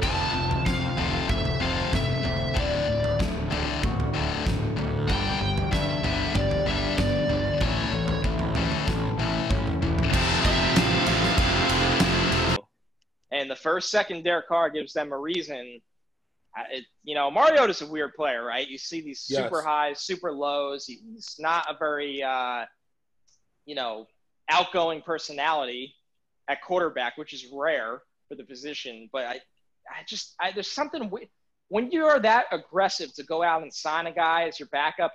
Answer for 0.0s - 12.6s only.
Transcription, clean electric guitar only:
0, 0, Header, 1, 2, 480
1, 0, Start_track
1, 0, Tempo, 629591
1, 26, Time_signature, 4, 2, 24, 8
1, 9579, End_track
2, 0, Start_track
2, 0, Title_t, "Clean electric guitar"
2, 0, Program_c, 0, 27
2, 28, Note_on_c, 0, 41, 66
2, 261, Note_on_c, 0, 53, 59
2, 503, Note_on_c, 0, 60, 62
2, 745, Note_on_c, 0, 57, 62
2, 1218, Note_off_c, 0, 60, 0
2, 1227, Note_on_c, 0, 60, 69
2, 1233, Note_off_c, 0, 41, 0
2, 1460, Note_off_c, 0, 57, 0
2, 1469, Note_on_c, 0, 57, 65
2, 1470, Note_off_c, 0, 53, 0
2, 1707, Note_off_c, 0, 60, 0
2, 1716, Note_on_c, 0, 60, 59
2, 1953, Note_off_c, 0, 57, 0
2, 1956, Note_off_c, 0, 60, 0
2, 1956, Note_on_c, 0, 38, 72
2, 2202, Note_on_c, 0, 45, 60
2, 2443, Note_on_c, 0, 57, 62
2, 2682, Note_on_c, 0, 50, 67
2, 2928, Note_on_c, 0, 66, 73
2, 3155, Note_off_c, 0, 57, 0
2, 3160, Note_off_c, 0, 38, 0
2, 3164, Note_on_c, 0, 57, 64
2, 3391, Note_off_c, 0, 50, 0
2, 3401, Note_on_c, 0, 50, 69
2, 3403, Note_off_c, 0, 45, 0
2, 3636, Note_off_c, 0, 57, 0
2, 3645, Note_on_c, 0, 57, 64
2, 3882, Note_off_c, 0, 50, 0
2, 3884, Note_off_c, 0, 57, 0
2, 3886, Note_off_c, 0, 66, 0
2, 3887, Note_on_c, 0, 43, 72
2, 4124, Note_on_c, 0, 55, 60
2, 4368, Note_on_c, 0, 62, 61
2, 4608, Note_on_c, 0, 59, 65
2, 4847, Note_on_c, 0, 67, 82
2, 5080, Note_off_c, 0, 62, 0
2, 5086, Note_off_c, 0, 43, 0
2, 5090, Note_on_c, 0, 62, 67
2, 5324, Note_off_c, 0, 59, 0
2, 5325, Note_off_c, 0, 55, 0
2, 5333, Note_on_c, 0, 59, 66
2, 5560, Note_off_c, 0, 62, 0
2, 5569, Note_on_c, 0, 62, 65
2, 5801, Note_on_c, 0, 45, 71
2, 5805, Note_off_c, 0, 67, 0
2, 5806, Note_off_c, 0, 62, 0
2, 5808, Note_off_c, 0, 59, 0
2, 6039, Note_on_c, 0, 57, 64
2, 6273, Note_on_c, 0, 64, 61
2, 6523, Note_on_c, 0, 61, 65
2, 6764, Note_on_c, 0, 69, 77
2, 6989, Note_off_c, 0, 64, 0
2, 6999, Note_on_c, 0, 64, 63
2, 7000, Note_off_c, 0, 45, 0
2, 7230, Note_off_c, 0, 61, 0
2, 7239, Note_off_c, 0, 57, 0
2, 7239, Note_on_c, 0, 61, 66
2, 7471, Note_off_c, 0, 64, 0
2, 7480, Note_on_c, 0, 64, 68
2, 7718, Note_off_c, 0, 61, 0
2, 7719, Note_off_c, 0, 64, 0
2, 7720, Note_off_c, 0, 69, 0
2, 9579, End_track
0, 0, End_of_file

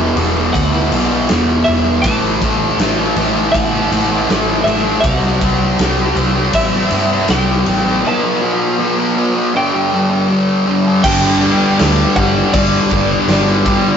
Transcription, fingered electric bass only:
0, 0, Header, 1, 2, 480
1, 0, Start_track
1, 0, Key_signature, 1, "major"
1, 0, Tempo, 750000
1, 1304, Time_signature, 4, 2, 24, 8
1, 8938, End_track
2, 0, Start_track
2, 0, Title_t, "Fingered electric bass"
2, 0, Program_c, 0, 33
2, 0, Note_on_c, 0, 28, 85
2, 89, Note_off_c, 0, 28, 0
2, 102, Note_on_c, 0, 28, 100
2, 327, Note_off_c, 0, 28, 0
2, 346, Note_on_c, 0, 38, 84
2, 568, Note_off_c, 0, 38, 0
2, 579, Note_on_c, 0, 35, 94
2, 805, Note_off_c, 0, 35, 0
2, 831, Note_on_c, 0, 28, 87
2, 1051, Note_off_c, 0, 28, 0
2, 1073, Note_on_c, 0, 28, 94
2, 1292, Note_off_c, 0, 28, 0
2, 1312, Note_on_c, 0, 33, 86
2, 1532, Note_off_c, 0, 33, 0
2, 1546, Note_on_c, 0, 33, 95
2, 1768, Note_off_c, 0, 33, 0
2, 1787, Note_on_c, 0, 33, 89
2, 2009, Note_off_c, 0, 33, 0
2, 2026, Note_on_c, 0, 33, 101
2, 2248, Note_off_c, 0, 33, 0
2, 2273, Note_on_c, 0, 33, 89
2, 2492, Note_off_c, 0, 33, 0
2, 2506, Note_on_c, 0, 33, 93
2, 2728, Note_off_c, 0, 33, 0
2, 2752, Note_on_c, 0, 33, 95
2, 2971, Note_off_c, 0, 33, 0
2, 2986, Note_on_c, 0, 33, 92
2, 3208, Note_off_c, 0, 33, 0
2, 3227, Note_on_c, 0, 36, 94
2, 3449, Note_off_c, 0, 36, 0
2, 3469, Note_on_c, 0, 36, 90
2, 3690, Note_off_c, 0, 36, 0
2, 3705, Note_on_c, 0, 36, 97
2, 3928, Note_off_c, 0, 36, 0
2, 3941, Note_on_c, 0, 36, 94
2, 4166, Note_off_c, 0, 36, 0
2, 4183, Note_on_c, 0, 33, 85
2, 4407, Note_off_c, 0, 33, 0
2, 4421, Note_on_c, 0, 43, 94
2, 4646, Note_off_c, 0, 43, 0
2, 4665, Note_on_c, 0, 36, 99
2, 4888, Note_off_c, 0, 36, 0
2, 4911, Note_on_c, 0, 33, 86
2, 5131, Note_off_c, 0, 33, 0
2, 7069, Note_on_c, 0, 31, 90
2, 7377, Note_off_c, 0, 31, 0
2, 7553, Note_on_c, 0, 38, 96
2, 7705, Note_off_c, 0, 38, 0
2, 7782, Note_on_c, 0, 31, 97
2, 7938, Note_off_c, 0, 31, 0
2, 8027, Note_on_c, 0, 31, 85
2, 8181, Note_off_c, 0, 31, 0
2, 8266, Note_on_c, 0, 31, 98
2, 8420, Note_off_c, 0, 31, 0
2, 8499, Note_on_c, 0, 31, 95
2, 8809, Note_off_c, 0, 31, 0
2, 8938, End_track
0, 0, End_of_file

